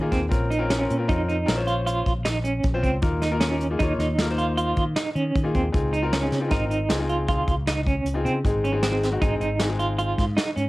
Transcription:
0.01 grand piano A#3 D#4 F4 G#4
0.12 fretless electric bass D#2, clean electric guitar C4, kick, snare, closed hi-hat
0.29 fretless electric bass A#1, grand piano C4 C#4 F4 A#4, kick, closed hi-hat
0.50 clean electric guitar D#4, closed hi-hat
0.59 grand piano C4 C#4 F4 A#4
0.70 clean electric guitar C#4, snare, closed hi-hat
0.79 grand piano C4 C#4 F4 A#4
0.90 fretless electric bass A#2, closed hi-hat
0.97 grand piano C4 C#4 F4 A#4
1.07 fretless electric bass F2, grand piano C4 C#4 F4 A#4, clean electric guitar D#4, kick, closed hi-hat
1.29 clean electric guitar D#4, closed hi-hat
1.46 fretless electric bass A#1, grand piano C4 C#4 F4 A#4, snare, closed hi-hat
1.56 grand piano C#4 F4 C5 C#5
1.67 clean electric guitar F4, closed hi-hat
1.86 clean electric guitar F4, closed hi-hat
2.06 fretless electric bass A#1, kick, closed hi-hat
2.25 clean electric guitar D#4, snare, closed hi-hat
2.44 clean electric guitar C#4, closed hi-hat
2.64 fretless electric bass A#1, kick, closed hi-hat
2.74 grand piano C4 C#4 F4 C5
2.83 fretless electric bass C#2, clean electric guitar C4, kick, closed hi-hat
3.02 fretless electric bass D#2, grand piano A#3 D#4 F4 A#4, kick, closed hi-hat
3.22 clean electric guitar D#4, snare, closed hi-hat
3.31 grand piano A#3 D#4 F4 A#4
3.40 clean electric guitar C#4, snare, closed hi-hat
3.50 grand piano A#3 D#4 F4 A#4
3.61 closed hi-hat
3.70 grand piano A#3 D#4 F4 G#4
3.79 fretless electric bass D#2, grand piano A#3 D#4 F4 C#5, clean electric guitar D#4, kick, closed hi-hat
3.99 fretless electric bass D#2, clean electric guitar D#4, snare, closed hi-hat
4.18 grand piano A#3 D#4 F4 A#4, snare, closed hi-hat
4.30 grand piano A#3 D#4 F4 C5
4.38 clean electric guitar F4, closed hi-hat
4.57 clean electric guitar F4, closed hi-hat
4.76 fretless electric bass D#3, kick, closed hi-hat
4.96 clean electric guitar D#4, snare, closed hi-hat
5.15 fretless electric bass D#3, clean electric guitar C#4, closed hi-hat
5.35 fretless electric bass D#3, kick, closed hi-hat
5.43 grand piano A#3 D#4 F4 G#4
5.54 fretless electric bass D#2, clean electric guitar C4, kick, closed hi-hat
5.72 fretless electric bass C#2, grand piano C4 D#4 F4 G#4, kick, closed hi-hat
5.93 clean electric guitar D#4, closed hi-hat
6.02 grand piano C4 D#4 F4 A#4
6.13 clean electric guitar C#4, snare, closed hi-hat
6.21 grand piano C4 D#4 F4 G#4
6.32 fretless electric bass C#3, snare, closed hi-hat
6.40 grand piano C4 D#4 F4 G#4
6.48 fretless electric bass G#1, grand piano C4 D#4 F4 A#4, clean electric guitar D#4, kick, snare, closed hi-hat
6.70 clean electric guitar D#4, closed hi-hat
6.89 fretless electric bass C#2, grand piano C4 D#4 F4 G#4, snare, closed hi-hat
6.99 grand piano C4 D#4 F4 G#4
7.09 clean electric guitar F4, closed hi-hat
7.28 clean electric guitar F4, kick, closed hi-hat
7.48 fretless electric bass C#2, kick, closed hi-hat
7.67 clean electric guitar D#4, snare, closed hi-hat
7.87 clean electric guitar C#4, kick, closed hi-hat
8.05 fretless electric bass C#2, closed hi-hat
8.14 grand piano C4 D#4 F4 G#4
8.25 fretless electric bass C#3, clean electric guitar C4, closed hi-hat
8.44 fretless electric bass G#1, grand piano G#3 C4 D#4 G#4, kick, closed hi-hat
8.64 clean electric guitar C#4, closed hi-hat
8.72 grand piano G#3 C4 D#4 G#4
8.83 clean electric guitar C4, snare, closed hi-hat
8.91 grand piano G#3 C4 D#4 G#4
9.03 snare, closed hi-hat
9.11 grand piano G#3 C4 D#4 F#4
9.21 fretless electric bass G#1, grand piano G#3 C4 D#4 G#4, clean electric guitar D#4, kick, closed hi-hat
9.40 fretless electric bass G#1, clean electric guitar D#4, closed hi-hat
9.59 grand piano G#3 C4 D#4 G#4, snare, closed hi-hat
9.69 grand piano G#3 C4 D#4 G#4
9.79 clean electric guitar F4, closed hi-hat
9.98 clean electric guitar F4, closed hi-hat
10.18 fretless electric bass G#2, kick, snare, closed hi-hat
10.37 clean electric guitar D#4, snare, closed hi-hat
10.56 fretless electric bass G#2, clean electric guitar C#4, closed hi-hat

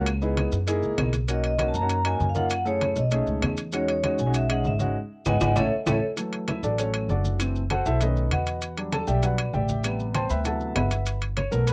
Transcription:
Already playing: upright bass C#2
0.06 high timbale, claves, maracas
0.22 grand piano B3 D#4 E4 G#4, high conga, maracas
0.37 high conga, high timbale, claves, maracas
0.52 upright bass F#2, maracas
0.67 grand piano A#3 D#4 E4 G#4, high conga, high timbale, maracas
0.83 upright bass C#2, high conga, maracas
0.98 upright bass B1, high conga, high timbale, low timbale, claves, maracas
1.13 high conga, high timbale, maracas
1.28 grand piano A#3 C#4 D#4 F#4, vibraphone D#5, high conga, high timbale, maracas
1.44 vibraphone D#5, high conga, high timbale, maracas
1.59 grand piano A#3 C#4 D#4 F#4, high conga, high timbale, claves, maracas
1.68 vibraphone A5
1.74 upright bass F#2, vibraphone A#5, high conga, maracas
1.81 grand piano A#3 C#4 D#4 F#4
1.89 high conga, high timbale, maracas
2.04 grand piano A#3 C#4 D#4 F#4, vibraphone G#5, high conga, high timbale, claves, maracas
2.20 upright bass F#2, high conga, maracas
2.29 vibraphone F5
2.35 grand piano A#3 C#4 D#4 F4, vibraphone F#5, high conga, maracas
2.50 high conga, high timbale, claves, maracas
2.65 grand piano A3 C#4 E4 G#4, vibraphone C#5, high conga, maracas
2.81 high conga, high timbale, claves, maracas
2.96 upright bass B1, vibraphone D#5, high conga, maracas
3.11 grand piano A3 C#4 D#4 G#4, high timbale, maracas
3.27 upright bass C#2, high conga, maracas
3.42 upright bass E2, high conga, high timbale, low timbale, claves, maracas
3.57 high timbale, maracas
3.72 grand piano G#3 C#4 D#4 F#4, vibraphone C#5, high conga, high timbale, maracas
3.88 vibraphone C#5, high conga, high timbale, maracas
4.03 grand piano G#3 C#4 D#4 F#4, high conga, high timbale, claves, maracas
4.19 upright bass B1, vibraphone G#5, high conga, maracas
4.26 grand piano G#3 C#4 D#4 F#4
4.34 vibraphone E5, high conga, high timbale, maracas
4.49 grand piano G#3 C#4 D#4 G#4, vibraphone F#5, high conga, high timbale, claves, maracas
4.65 upright bass G#1, vibraphone E5, high conga, maracas
4.79 grand piano G#3 C#4 D#4 F#4, high conga, maracas
5.26 upright bass G#1, grand piano G#3 B3 D#4, vibraphone D#5 F#5 G#5, high conga, high timbale, claves, maracas
5.41 upright bass G#1, grand piano G#3 B3 D#4, vibraphone D#5 F#5 G#5, high conga, high timbale, claves, maracas
5.56 upright bass A1, grand piano A3 C#4 E4, vibraphone A4 C#5 E5, high conga, high timbale, claves, maracas
5.86 upright bass A1, grand piano A3 C#4 E4, vibraphone A4 C#5 E5, high conga, high timbale, claves, maracas
6.17 grand piano E3 F#3 A3, high conga, high timbale, maracas
6.33 high conga, high timbale, maracas
6.48 grand piano E4 E5, high conga, high timbale, claves, maracas
6.63 upright bass A1, grand piano D4 F#4 A4 D5, high conga, maracas
6.78 grand piano C#4 F#4 A4 C#5, high conga, high timbale, maracas
6.94 high conga, high timbale, claves, maracas
7.09 upright bass F#1, grand piano D4 F#4 A4 D5, high conga, maracas
7.25 high conga, maracas
7.39 grand piano E3 A3 C4, high conga, high timbale, claves, maracas
7.55 high conga, maracas
7.70 grand piano F#4 A4 C5 F#5, high conga, high timbale, claves, maracas
7.86 upright bass B1, grand piano E4 A4 C5 E5, high conga, maracas
8.01 grand piano D#3 A3 C#4 D#4 A4 B4 D#5, high conga, high timbale, maracas
8.16 high conga, maracas
8.31 upright bass E2, grand piano F#4 B4 D#5 F#5, high conga, high timbale, claves, maracas
8.46 high timbale, maracas
8.62 high conga, high timbale, maracas
8.77 grand piano F#3 G3 D4, high conga, high timbale, maracas
8.92 grand piano A4 A5, high conga, high timbale, claves, maracas
9.07 upright bass B1, grand piano G4 D5 E5 G5, high conga, maracas
9.23 grand piano F#3 G3 D4 F#4 B4 D5 F#5, high conga, high timbale, maracas
9.38 high conga, high timbale, claves, maracas
9.53 upright bass A1, grand piano G4 D5 E5 G5, high conga, maracas
9.69 high conga, maracas
9.83 grand piano C3 G3 B3, high conga, high timbale, claves, maracas
10.00 high conga, maracas
10.15 grand piano C5 G5 A5 C6, high conga, high timbale, claves, maracas
10.30 upright bass D2, grand piano B4 E5 G5 B5, high conga, maracas
10.45 grand piano C3 E3 F#3 B3 A4 E5 F#5 A5, high conga, high timbale, maracas
10.61 high conga, maracas
10.76 upright bass G1, grand piano B4 E5 F#5 B5, high conga, high timbale, low timbale, claves, maracas
10.91 high timbale, maracas
11.06 high conga, high timbale, maracas
11.21 high conga, high timbale, maracas
11.37 grand piano C#5, high conga, high timbale, claves, maracas
11.51 upright bass B1, grand piano F#3 A3 B3 A#4, maracas
11.67 grand piano B4, high conga, high timbale, maracas

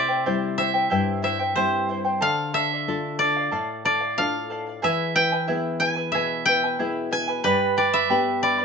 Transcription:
Already playing: nylon-string guitar C3, koto A3 C5 D5 E5
0.08 charango E4 C5 G5
0.26 nylon-string guitar G3 C4 E4, charango E4 G4 C5 E5 G5
0.58 charango E4 C5 E5 G5, koto E5
0.74 charango E4 C5 G5
0.90 nylon-string guitar G2, charango E4 G4 C5 E5 G5
1.22 charango E4 C5 E5 G5, koto E5
1.39 charango E4 C5 G5
1.56 nylon-string guitar G3 C4 E4, charango E4 G4 C5 E5 G5, koto C5
1.89 charango E4 C5 E5 G5
2.05 charango E4 C5 G5
2.21 nylon-string guitar D3, charango A4 D5 F5, koto F5
2.53 charango A4 D5 F5, koto E5
2.71 charango D5 F5
2.88 nylon-string guitar A3 D4 F4, charango A4 D5
3.19 charango A4 D5 F5, koto D5
3.36 charango D5 F5
3.51 nylon-string guitar A2, charango A4 D5 F5
3.85 charango A4 D5 F5, koto D5
4.00 charango D5 F5
4.18 nylon-string guitar A3 D4 F4, charango A4 D5 F5, koto F5
4.50 charango A4 D5 F5
4.67 charango D5 F5
4.82 nylon-string guitar E3, charango E4 G#4 B4 E5 G#5, koto E5
5.15 charango E4 B4 E5 G#5, koto G5
5.32 charango E4 B4 G#5
5.48 nylon-string guitar B3 E4 G#4, charango E4 G#4 B4 E5
5.80 charango E4 B4 E5 G#5, koto G#5
5.96 charango E4 B4 G#5
6.12 nylon-string guitar B2, charango E4 G#4 B4 E5 G#5, koto E5
6.46 charango E4 B4 E5 G#5, koto G5
6.64 charango E4 B4 G#5
6.79 nylon-string guitar B3 E4 G#4, charango E4 G#4 B4 E5
7.11 charango E4 B4 E5 G#5, koto G#5
7.28 charango E4 B4 G#5
7.44 nylon-string guitar G2, charango G4 B4 D5 G5 B5, koto B4
7.77 charango B4 D5 G5 B5, koto D5
7.94 charango B4 D5 B5, koto E5
8.10 nylon-string guitar B3 D4 G4, charango G4 B4 D5 G5 B5
8.42 charango B4 D5 G5 B5, koto D5
8.58 charango B4 D5 B5

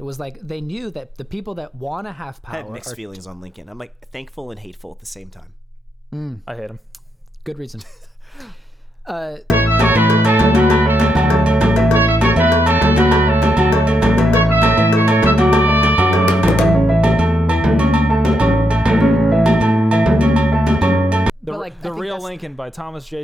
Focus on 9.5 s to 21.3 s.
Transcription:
Already playing: fingered electric bass A1
9.50 grand piano E3 E4 E5, trumpet section C#5 C#6, cowbell
9.64 trumpet section E5 E6, high conga
9.79 grand piano A3 A4 C#5, trumpet section C#5 C#6, cowbell, high conga, low timbale, low agogo
9.95 fingered electric bass A2, grand piano E3 E4 E5, trumpet section B4 B5, high conga, low agogo
10.09 cowbell, high conga
10.24 grand piano A3 A4 C#5, trumpet section A4 A5, cowbell, high conga, low agogo
10.39 fingered electric bass D2, cowbell, high conga, low timbale
10.54 grand piano F#3 F#4 F#5, trumpet section B4 B5, cowbell, high conga, low agogo
10.70 cowbell, high conga, low agogo
10.85 grand piano A3 A4 C#5, trumpet section A4 A5, high conga
11.00 cowbell, high conga, low timbale, low agogo
11.15 fingered electric bass D2, grand piano F#3 F#4 F#5, trumpet section A4 A5, high conga, low conga, low agogo
11.30 grand piano A3 A4 C#5, cowbell, high conga, low conga
11.45 grand piano A3 A4 C#5, high conga, low agogo
11.60 fingered electric bass A1, cowbell, high conga, low timbale, low agogo
11.76 grand piano E3 E4 E5, cowbell, high conga
11.91 grand piano E3 E4 E5, trumpet section C#5 C#6, cowbell, high conga
12.06 trumpet section E5 E6, high conga
12.21 grand piano A3 A4 C#5, trumpet section C#5 C#6, cowbell, high conga, low timbale, low agogo
12.36 fingered electric bass E2, grand piano E3 E4 E5, trumpet section B4 B5, high conga, low agogo
12.52 cowbell, high conga
12.66 grand piano A3 A4 C#5, trumpet section A4 A5, cowbell, high conga, low agogo
12.81 fingered electric bass D2, cowbell, high conga, low timbale
12.96 grand piano F#3 F#4 F#5, trumpet section B4 B5, cowbell, high conga, low agogo
13.11 cowbell, high conga, low agogo
13.27 grand piano A3 A4 C#5, trumpet section A4 A5, high conga
13.42 cowbell, high conga, low timbale, low agogo
13.57 fingered electric bass D2, grand piano F#3 F#4 F#5, trumpet section A4 A5, high conga, low conga, low agogo
13.72 grand piano A3 A4 C#5, cowbell, high conga
13.87 grand piano A3 A4 C#5, high conga, low agogo
14.02 fingered electric bass A1, cowbell, high conga, low timbale, low agogo
14.17 grand piano E3 E4 E5, cowbell, high conga
14.32 grand piano E3 E4 E5, trumpet section C#5 C#6, cowbell, high conga
14.47 trumpet section E5 E6, high conga
14.62 grand piano A3 A4 C#5, cowbell, high conga, low timbale, low agogo
14.77 fingered electric bass A2, grand piano E3 E4 E5, high conga, low agogo
14.93 trumpet section C#5 C#6, cowbell, high conga
15.08 grand piano A3 A4 C#5, trumpet section C#5 C#6, cowbell, high conga, low agogo
15.22 fingered electric bass D2, trumpet section E5 E6, cowbell, high conga, low timbale
15.38 grand piano F#3 F#4 F#5, trumpet section D5 D6, cowbell, high conga, low agogo
15.53 cowbell, high conga, low agogo
15.68 grand piano A3 A4 D5
15.83 cowbell, low timbale, low agogo
15.98 fingered electric bass F#2, grand piano F#3 F#4 F#5, low conga, low agogo
16.13 grand piano A3 A4 C#5, cowbell, low conga
16.28 grand piano A3 A4 C#5, high bongo, low conga, low agogo
16.43 fingered electric bass A1, cowbell, low conga, low timbale, low agogo
16.48 low bongo
16.59 grand piano E3 E4 E5, cowbell, low bongo, low conga
16.74 grand piano C#3 C#4 C#5, high conga
16.89 grand piano E3 E4 E5, high conga
17.04 high conga, low timbale, low agogo
17.18 fingered electric bass E2, grand piano A3 A4 A5, high conga, low agogo
17.35 high conga
17.49 grand piano E3 E4 E5, high conga, low agogo
17.64 fingered electric bass D2, high conga, low timbale
17.79 grand piano C#4 C#5 C#6, high conga, low agogo
17.94 high conga, low agogo
18.10 grand piano A3 A4 A5, high conga
18.25 high conga, low timbale, low agogo
18.40 fingered electric bass A1, grand piano C#4 C#5 C#6, high conga, low conga, low agogo
18.56 high conga
18.70 grand piano A3 A4 A5, high conga, low agogo
18.85 fingered electric bass A1, high conga, low timbale, low agogo
19.00 grand piano C#3 C#4 C#5, high conga
19.15 grand piano C#3 C#4 C#5, high conga
19.31 grand piano E3 E4 E5, high conga
19.46 high conga, low timbale, low agogo
19.60 fingered electric bass A2, grand piano A3 A4 A5, high conga, low agogo
19.76 high conga
19.91 grand piano E3 E4 E5, high conga, low agogo
20.06 fingered electric bass D2, high conga, low timbale
20.21 grand piano C#4 C#5 C#6, high conga, low agogo
20.36 high conga, low agogo
20.52 grand piano A3 A4 A5, high conga
20.66 high conga, low timbale, low agogo
20.81 fingered electric bass F#2, grand piano C#4 C#5 C#6, high conga, low conga, low agogo
20.97 high conga
21.12 grand piano A3 A4 A5, high conga, low agogo
21.26 fingered electric bass A1, low timbale, low agogo

